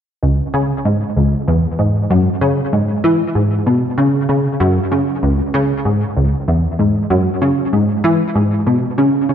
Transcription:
0.23 C#2
0.54 C#3
0.85 G#2
1.16 C#2
1.48 E2
1.79 G#2
2.10 F#2
2.41 C#3
2.73 G#2
3.04 E3
3.35 G#2
3.66 B2
3.98 C#3
4.29 C#3
4.60 F#2
4.91 C#3
5.23 C#2
5.54 C#3
5.85 G#2
6.17 C#2
6.48 E2
6.79 G#2
7.10 F#2
7.42 C#3
7.73 G#2
8.04 E3
8.35 G#2
8.67 B2
8.98 C#3
9.29 C#3

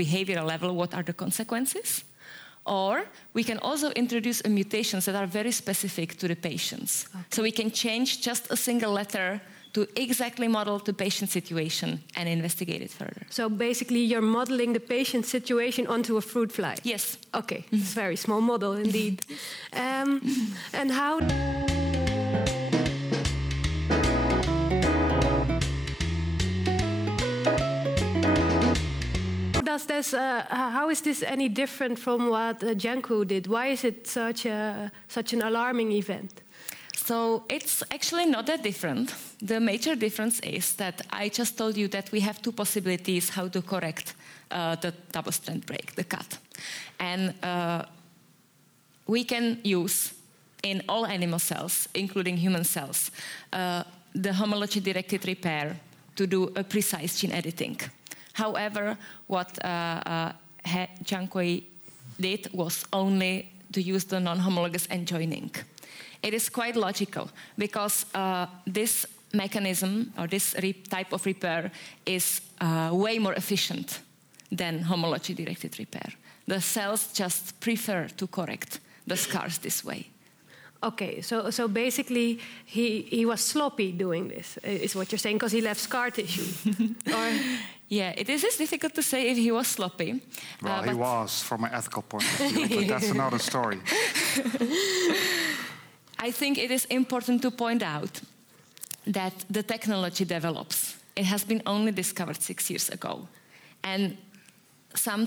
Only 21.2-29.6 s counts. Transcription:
21.29 C#2 C#4, kick, ride
21.55 C#2
21.68 E2, kick, hi-hat pedal, ride
21.94 C4, ride
22.07 G#2, kick, ride
22.34 F#3 A3 C4
22.46 C3, kick, hi-hat pedal, ride
22.72 E3 B3 D#4, snare, ride
22.86 C#3, kick, ride
23.12 snare
23.25 C#2, kick, hi-hat pedal, ride
23.51 ride
23.64 D#2, kick, ride
23.90 A3 B3 C#4 D#4 E4 G#4 A4, snare
24.03 B1, kick, hi-hat pedal, ride
24.08 G#3 G#4
24.30 F#3 F#4, ride
24.43 C#2 E3, kick, ride
24.47 E4
24.70 F#3 F#4
24.82 D#2 D#3 B3 C#4 D#4 E4 G#4, kick, hi-hat pedal, ride
24.86 D#4
25.09 C3 C4
25.21 B1 C#3 C#4, kick, ride
25.49 E3 E4
25.61 C#2, kick, hi-hat pedal, ride
25.87 C#2, ride
26.00 E2, kick, ride
26.40 F#2, kick, hi-hat pedal, ride
26.66 F#4, ride
26.79 G#2 E4, kick, ride
27.07 G#4
27.18 B2 B4, kick, hi-hat pedal, ride
27.44 B3 C#4 D#4 E4 G#4 D#5, ride
27.57 C#3 E5, kick, ride
27.85 C#5
27.97 F#2, kick, hi-hat pedal, ride
28.01 G#4
28.15 E4
28.23 B3 C#4 D#4 E4 G#4, ride
28.28 D#4
28.36 E2, kick, ride
28.40 E4
28.49 snare
28.61 B3, snare, ride
28.75 D#2, kick, hi-hat pedal, ride
28.88 C#2
29.01 B1, ride
29.14 F#2, kick, ride
29.54 E2 A3 C#4 E4 F#4 G#4, kick, hi-hat pedal, ride

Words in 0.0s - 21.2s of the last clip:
behavioral level what are the consequences. Or we can also introduce mutations that are very specific to the patients. Okay. So we can change just a single letter to exactly model the patient situation and investigate it further. So basically, you're modeling the patient situation onto a fruit fly. Yes. Okay, it's a very small model indeed. um, and how